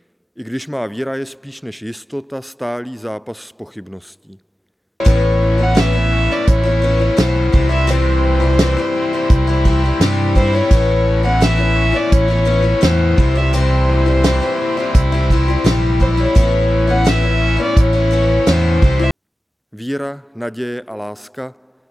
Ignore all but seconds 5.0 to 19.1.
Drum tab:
HH |x---x---x---x---|x---x---x---x---|x---x---x---x---|x---x---x---x---|
SD |----o--o----o---|----o-------o---|----o-------o---|----o-------o---|
BD |o-------o-----o-|--------o-o---o-|o-------o-----o-|--------o-o---o-|

HH |x---x---x---x---|
SD |----o-------o---|
BD |o-------o-----o-|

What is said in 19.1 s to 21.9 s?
Víra, naděje a láska